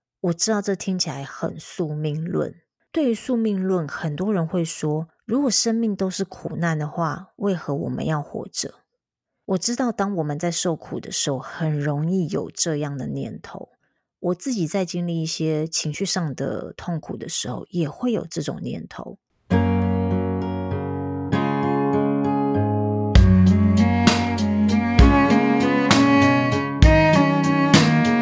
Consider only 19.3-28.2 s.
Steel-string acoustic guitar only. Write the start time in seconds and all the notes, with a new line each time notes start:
19.50 F#2 F#3 A#3 C#4 A#4
19.82 C#4
20.11 F#3
20.42 A#4
20.71 C#3
21.32 C#3 G#3 C#4 F4 G#4
21.63 F4
21.93 G#3
22.24 G#4
22.54 G#2
23.15 F#2
23.46 F#3
23.77 C#4
24.07 A#4
24.38 C#4
24.68 A#4
24.98 C#3 G#3 C#4 F4 G#4
25.29 G#3
25.60 F4
25.90 A#2
26.21 B2
26.52 C#3
26.82 D#3
27.12 F#3
27.44 D#4
27.74 D#3
28.05 C#3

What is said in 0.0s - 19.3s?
我知道这听起来很宿命论，对于宿命论，很多人会说，如果生命都是苦难的话，为何我们要活着？我知道，当我们在受苦的时候，很容易有这样的念头。我自己在经历一些情绪上的痛苦的时候，也会有这种念头。